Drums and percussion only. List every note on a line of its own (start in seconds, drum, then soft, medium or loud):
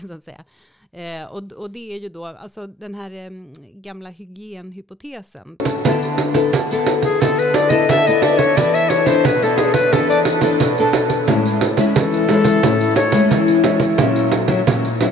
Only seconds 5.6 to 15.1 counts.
5.65 pandeiro medium
5.85 pandeiro medium
6.03 pandeiro soft
6.18 pandeiro medium
6.34 pandeiro medium
6.53 pandeiro medium
6.71 pandeiro soft
6.86 pandeiro medium
7.02 pandeiro medium
7.22 pandeiro medium
7.39 pandeiro soft
7.54 pandeiro medium
7.70 pandeiro medium
7.89 pandeiro medium
8.07 pandeiro soft
8.22 pandeiro medium
8.38 pandeiro medium
8.57 pandeiro medium
8.75 pandeiro soft
8.90 pandeiro medium
9.06 pandeiro medium
9.25 pandeiro medium
9.42 pandeiro soft
9.58 pandeiro medium
9.74 pandeiro medium
9.93 pandeiro medium
10.11 pandeiro soft
10.25 pandeiro medium
10.41 pandeiro medium
10.60 pandeiro medium
10.78 pandeiro soft
10.93 pandeiro medium
11.10 pandeiro medium
11.28 pandeiro medium
11.46 pandeiro soft
11.61 pandeiro medium
11.77 pandeiro medium
11.96 pandeiro medium
12.14 pandeiro soft
12.29 pandeiro medium
12.44 pandeiro medium
12.63 pandeiro medium
12.81 pandeiro soft
12.96 pandeiro medium
13.12 pandeiro medium
13.31 pandeiro medium
13.48 pandeiro soft
13.64 pandeiro medium
13.80 pandeiro medium
13.98 pandeiro medium
14.16 pandeiro soft
14.32 pandeiro medium
14.48 pandeiro medium
14.67 pandeiro medium
14.85 pandeiro soft
15.01 pandeiro medium